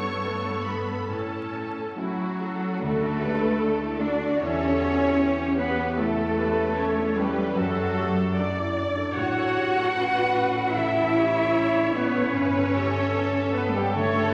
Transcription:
Already playing: grand piano G2, cello section G2, harp G2 A3 A4, viola section B3 A4, violin section C#5 C#6
0.24 grand piano A3 B3 A4, harp A4
0.65 harp B3, violin section B4 B5
1.08 grand piano A2, cello section A2, harp A2, viola section C#4 A4, violin section A4 A5
1.54 harp A3
1.94 cello section F#3, french horn section F#3, grand piano A3 C#4 A4, viola section E4, violin section F#4, flute F#4, harp A4
2.39 harp C#4, viola section A4
2.79 grand piano D2, double bass section D2, harp D3, cello section A3, french horn section A3, viola section F#4, violin section A4, flute A4
3.01 grand piano A4
3.21 harp D4, grand piano G4, viola section B4
3.42 grand piano A4
3.61 grand piano D4, viola section A4, harp A4
3.83 grand piano E4
3.99 french horn section D4, cello section D4, viola section F#4, harp F#4, violin section D5, flute D5
4.03 grand piano D4
4.22 grand piano A4
4.38 double bass section E2, grand piano E2, harp E3, french horn section C#4, cello section C#4, viola section A4, violin section C#5, flute C#5
4.60 grand piano G4
4.81 harp B3, grand piano F#4
5.00 grand piano G4
5.19 grand piano B3, viola section G4, harp G4
5.39 grand piano C#4
5.57 french horn section B3, cello section B3, grand piano B3, violin section B4, flute B4
5.78 grand piano G4
5.97 grand piano E2, harp E3, cello section A3, french horn section A3, viola section A4, flute A4, violin section A4
6.19 grand piano A4
6.36 harp C#4, grand piano G4, viola section B4
6.57 grand piano A4
6.77 grand piano C#4, harp A4, viola section C#5
6.98 grand piano D4
7.17 cello section G3, french horn section G3, grand piano C#4, harp C#4, violin section G4, flute G4, viola section B4
7.39 grand piano A4
7.55 double bass section F#2, grand piano F#2, harp F#2, cello section F#3, violin section F#4, flute F#4, viola section A4
7.59 french horn section F#3
7.78 grand piano A4
7.99 harp A3, grand piano G4
8.18 grand piano A4
8.37 grand piano D4, harp A4, viola section D5
8.59 grand piano E4
8.77 harp D4, grand piano D4
8.97 grand piano A4
9.14 double bass section A1, harp A2, grand piano A2, cello section F#4, french horn section F#4, viola section C#5, flute F#5, violin section F#5
9.38 grand piano A4
9.56 harp A3, grand piano G4
9.76 grand piano A4
9.95 grand piano C#4, harp A4, viola section B4
10.16 grand piano D4
10.36 grand piano C#4, harp C#4
10.55 grand piano A4
10.75 harp E3, grand piano E3, cello section E4, french horn section E4, viola section A4, violin section E5, flute E5
10.98 grand piano A4
11.16 harp A3, grand piano G4, viola section C#5
11.36 grand piano A4
11.57 grand piano C#4
11.76 grand piano D4
11.93 french horn section B3, cello section B3, harp C#4, violin section B4, flute B4
11.97 grand piano C#4
12.17 grand piano A4
12.33 double bass section G1, harp G2, grand piano G2, cello section C#4, french horn section C#4, viola section B4, violin section C#5, flute C#5
12.56 grand piano A4
12.74 harp A3, grand piano G4, viola section A4
12.96 grand piano A4
13.14 grand piano B3, harp A4
13.37 grand piano C#4
13.52 cello section B3, french horn section B3, harp B3, violin section B4, flute B4
13.58 grand piano B3
13.72 cello section G3, french horn section G3, violin section G4, flute G4
13.77 grand piano A4
13.91 harp D3, cello section A3, french horn section A3, violin section A4, flute A4, viola section C#5
13.96 grand piano D3
14.16 grand piano A4

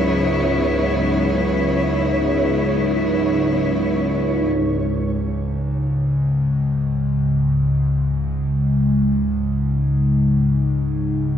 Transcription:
Already playing: synth drone C#2 G#2, cello section C#3 F#3 B3 E4, synth texture C#5
4.47 synth drone C#2 G#2

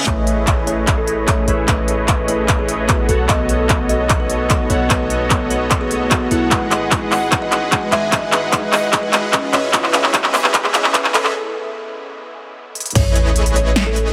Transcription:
0.05 808-style bass A1, synth keys A3 G#4 B4 C#5, analog synth pad A3 C#4 G#4, kalimba C#5, kick, clap, closed hi-hat, riser
0.09 synth keys D#5
0.27 closed hi-hat
0.47 kick, clap, closed hi-hat
0.67 kalimba C#5, closed hi-hat
0.87 kick, clap, closed hi-hat
0.98 kalimba A4
1.07 closed hi-hat
1.27 synth keys A3 G#4 B4 C#5 E5, kalimba C#5, kick, clap, closed hi-hat
1.48 808-style bass A1, supersaw synth A3 E4 G#4 B4 C#5 E5, kalimba B4, closed hi-hat
1.66 808-style bass A1, synth keys A3 G#4 B4 C#5 D#5, kalimba B4, kick, clap, closed hi-hat
1.88 closed hi-hat
2.08 kick, clap, closed hi-hat
2.28 kalimba B4, closed hi-hat
2.48 kick, clap, closed hi-hat
2.59 kalimba G#4
2.69 closed hi-hat
2.88 synth keys B3 F#4 A4 F#5, kalimba B4, kick, clap, closed hi-hat
3.09 808-style bass B1, analog synth pad B3 D#4, supersaw synth B3 F#4 A4 C#5 F#5, kalimba A4, closed hi-hat
3.27 808-style bass B1, synth keys B3 F#4 A4, supersaw synth B3 A4 C#5, kalimba D#5, kick, clap, closed hi-hat
3.31 synth keys D#5
3.49 closed hi-hat
3.69 kick, clap, closed hi-hat
3.89 kalimba D#5, closed hi-hat
4.09 kick, clap, closed hi-hat
4.20 kalimba B4
4.30 closed hi-hat
4.49 synth keys B3 F#4 A4 F#5, kalimba D#5, kick, clap, closed hi-hat
4.70 808-style bass B1, supersaw synth B3 F#4 A4 C#5 F#5, kalimba C#5, closed hi-hat
4.88 808-style bass B1, synth keys B3 F#4 A4 D#5, supersaw synth B3 F#4 A4 C#5 D#5, kalimba B4, kick, clap, closed hi-hat
5.10 closed hi-hat
5.30 kick, clap, closed hi-hat
5.50 kalimba B4, closed hi-hat
5.71 kick, clap, closed hi-hat
5.81 kalimba G#4
5.91 closed hi-hat
6.10 synth keys B3 F#4 A4 F#5, kalimba F#4, kick, clap, closed hi-hat
6.31 808-style bass B1, supersaw synth B3 F#4 A4 C#5 F#5, kalimba E4, closed hi-hat
6.49 808-style bass G#1, synth keys G#3 G#4 B4, analog synth pad G#3 D#4 F#4 B4, supersaw synth G#3 B4 D#5, kalimba F#5, kick, clap, closed hi-hat
6.53 synth keys F#5
6.71 clap, closed hi-hat
6.91 kick, clap, closed hi-hat
7.12 kalimba F#5, clap, open hi-hat
7.32 kick, clap, closed hi-hat
7.42 kalimba D#5
7.52 clap, closed hi-hat
7.71 synth keys G#3 G#4 B4 G#5, kalimba F#5, kick, clap, closed hi-hat
7.92 808-style bass G#1, supersaw synth G#3 G#4 B4 D#5 G#5, kalimba E5, clap, closed hi-hat
8.10 808-style bass G#1, synth keys G#3 G#4 B4, supersaw synth G#3 G#4 B4 D#5 F#5, kalimba D#5, kick, clap, closed hi-hat
8.14 synth keys F#5
8.32 clap, closed hi-hat
8.52 kick, clap, closed hi-hat
8.73 kalimba D#5, clap, open hi-hat
8.93 kick, clap, closed hi-hat
9.03 kalimba B4
9.13 clap, closed hi-hat
9.32 synth keys C#4 B4 D#5 E5, kalimba D#5, kick, clap, closed hi-hat
9.53 808-style bass C#2, analog synth pad C#3 B3 E4, supersaw synth C#4 G#4 B4 D#5 E5, kalimba C#5, clap, closed hi-hat
9.71 808-style bass C#2, synth keys C#4 B4 D#6, supersaw synth C#4, kalimba B4, kick, clap, closed hi-hat
9.75 synth keys E4
9.84 clap
9.93 clap, closed hi-hat
10.04 clap
10.14 kick, clap, closed hi-hat
10.24 clap
10.34 kalimba B4, clap, open hi-hat
10.44 clap
10.54 kick, clap, closed hi-hat
10.64 kalimba G#4, clap
10.74 clap, closed hi-hat
10.84 clap
10.93 synth keys C#4 B4 D#5 E5, kalimba B4, kick, clap, closed hi-hat
11.04 clap
11.14 808-style bass C#2, supersaw synth C#4 G#4 B4 D#5 E5, kalimba A4, clap, closed hi-hat
11.25 clap
12.75 closed hi-hat
12.80 closed hi-hat
12.86 closed hi-hat
12.90 closed hi-hat
12.95 808-style bass A1, analog synth pad A3 C#4 G#4, supersaw synth A3 E4 G#4 B4 C#5 D#5, kalimba C#5, kick, closed hi-hat, crash, sub drop
13.16 closed hi-hat
13.36 closed hi-hat
13.46 closed hi-hat
13.56 kalimba C#5, closed hi-hat
13.76 snare, closed hi-hat
13.86 kalimba A4
13.96 closed hi-hat

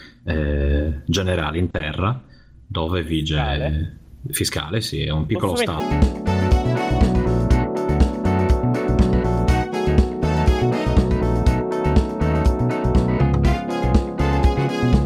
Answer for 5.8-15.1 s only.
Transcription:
Already playing: french horn section D3 A3 B3 F#4, tine electric piano F#3 A3 B3 D4 A4
5.90 fingered electric bass D2, clean electric guitar D4 F#4 A4, closed hi-hat
6.02 kick, snare
6.15 muted clean electric guitar stroke, closed hi-hat
6.26 fingered electric bass F#2, tine electric piano F#3 A3 B3 D4 A4, clean electric guitar D4 F#4 A4, string section A4 A5, closed hi-hat
6.40 clean electric guitar D4 F#4 A4, closed hi-hat
6.51 string section F#4 F#5, muted clean electric guitar stroke, kick, closed hi-hat
6.65 fingered electric bass B2, string section E4 E5, muted clean electric guitar stroke, closed hi-hat
6.75 tine electric piano F#3 A3 B3 D4 E4, clean electric guitar D4 F#4 A4, string section F#4 F#5, closed hi-hat
6.89 fingered electric bass B1, muted clean electric guitar stroke, closed hi-hat
7.01 fingered electric bass B1, muted clean electric guitar stroke, kick, snare
7.15 clean electric guitar D4 F#4 B4, kick, closed hi-hat
7.25 fingered electric bass A#1, tine electric piano F#3 A3 B3 D4 A4, muted clean electric guitar stroke, snare, open hi-hat
7.40 muted clean electric guitar stroke, closed hi-hat
7.50 fingered electric bass B1, clean electric guitar D4 F#4 A4, kick, closed hi-hat
7.64 muted clean electric guitar stroke
7.75 tine electric piano F#3 A3 B3 D4 A4, muted clean electric guitar stroke, closed hi-hat
7.88 fingered electric bass D2, clean electric guitar D4 F#4 A4, closed hi-hat
8.00 muted clean electric guitar stroke, kick, snare
8.13 muted clean electric guitar stroke, closed hi-hat
8.24 fingered electric bass F#2, tine electric piano F#3 A3 B3 D4 A4, clean electric guitar D4 F#4 A4, closed hi-hat
8.39 clean electric guitar D4 F#4 A4, closed hi-hat
8.48 muted clean electric guitar stroke, kick, closed hi-hat
8.63 fingered electric bass B2, muted clean electric guitar stroke
8.74 tine electric piano F#3 A3 B3 D4 A4, clean electric guitar D4 F#4 A4, closed hi-hat
8.88 fingered electric bass B1, muted clean electric guitar stroke, closed hi-hat
8.99 fingered electric bass B1, muted clean electric guitar stroke, kick, snare
9.13 clean electric guitar D4 F#4 B4, kick
9.24 fingered electric bass A#1, tine electric piano F#3 A3 B3 D4 A4, muted clean electric guitar stroke, open hi-hat
9.37 muted clean electric guitar stroke, closed hi-hat
9.48 fingered electric bass B1, french horn section D#3, clean electric guitar B3 D#4 A4, string section F#4 F#5, kick, closed hi-hat
9.63 muted clean electric guitar stroke
9.72 tine electric piano F#3 A3 B3 D#4 A4, string section G#4 G#5, muted clean electric guitar stroke, closed hi-hat
9.86 fingered electric bass D2, clean electric guitar B3 D#4 A4, closed hi-hat
9.98 kick, snare
10.12 muted clean electric guitar stroke
10.22 fingered electric bass D#2, tine electric piano F#3 A3 B3 D#4 A4, clean electric guitar B3 D#4 A4, string section A4 A5, closed hi-hat
10.36 clean electric guitar B3 D#4 A4, closed hi-hat
10.46 string section G#4 G#5, muted clean electric guitar stroke, kick, closed hi-hat
10.61 fingered electric bass B2, string section F#4 F#5, muted clean electric guitar stroke, closed hi-hat
10.71 tine electric piano F#3 A3 B3 D#4 A4, clean electric guitar B3 D#4 A4, string section D#4 D#5, closed hi-hat
10.86 fingered electric bass B1, muted clean electric guitar stroke, closed hi-hat
10.97 fingered electric bass B1, muted clean electric guitar stroke, kick, snare
11.11 clean electric guitar B3 D#4 B4, kick, closed hi-hat
11.21 fingered electric bass A#1, tine electric piano F#3 A3 B3 D#4 A4, muted clean electric guitar stroke, snare, open hi-hat
11.35 muted clean electric guitar stroke, closed hi-hat
11.46 fingered electric bass B1, clean electric guitar B3 D#4 A4, french horn section C#4, kick, closed hi-hat
11.60 muted clean electric guitar stroke
11.71 tine electric piano F#3 A3 B3 D#4 A4, muted clean electric guitar stroke, closed hi-hat
11.84 fingered electric bass D2, clean electric guitar B3 D#4 A4, closed hi-hat
11.96 kick, snare
12.09 muted clean electric guitar stroke, closed hi-hat
12.20 fingered electric bass D#2, tine electric piano F#3 A3 B3 D#4 A4, clean electric guitar B3 D#4 A4, closed hi-hat
12.34 clean electric guitar B3 D#4 A4, closed hi-hat
12.44 muted clean electric guitar stroke, kick, closed hi-hat
12.59 fingered electric bass B2, muted clean electric guitar stroke, closed hi-hat
12.70 tine electric piano F#3 A3 B3 D#4 A4, clean electric guitar B3 D#4 A4, closed hi-hat
12.84 fingered electric bass B1, muted clean electric guitar stroke, closed hi-hat
12.95 fingered electric bass B1, muted clean electric guitar stroke, kick, snare
13.08 clean electric guitar B3 D#4 B4
13.19 fingered electric bass C#2, french horn section C#3 B3 F4 G#4, tine electric piano F3 G#3 B3 C#4 G#4, clean electric guitar B3 F4 G#4, mid tom
13.33 muted clean electric guitar stroke, floor tom
13.44 clean electric guitar B3 F4 G#4, string section F4 F5, kick, closed hi-hat
13.58 muted clean electric guitar stroke
13.68 tine electric piano F3 G#3 B3 C#4 G#4, string section G#4 G#5, muted clean electric guitar stroke, closed hi-hat
13.82 fingered electric bass B1, clean electric guitar B3 F4 G#4, closed hi-hat
13.93 muted clean electric guitar stroke, kick, snare
14.07 muted clean electric guitar stroke
14.18 fingered electric bass C#2, tine electric piano F3 G#3 B3 C#4 G#4, clean electric guitar B3 F4 G#4, string section A4 A5, closed hi-hat
14.32 clean electric guitar B3 F4 G#4, closed hi-hat
14.43 string section G#4 G#5, muted clean electric guitar stroke, kick, closed hi-hat
14.57 fingered electric bass C#3, clean electric guitar B3 F4 G#4, string section F#4 F#5
14.68 tine electric piano F3 G#3 B3 C#4 G#4, string section G#4 G#5, muted clean electric guitar stroke, closed hi-hat
14.82 fingered electric bass B2, muted clean electric guitar stroke, closed hi-hat
14.93 fingered electric bass C#2, muted clean electric guitar stroke, kick, snare

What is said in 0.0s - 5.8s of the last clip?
eh, generale in terra, dove vige Fiscale? fiscale, sì, è un piccolo Posso stato.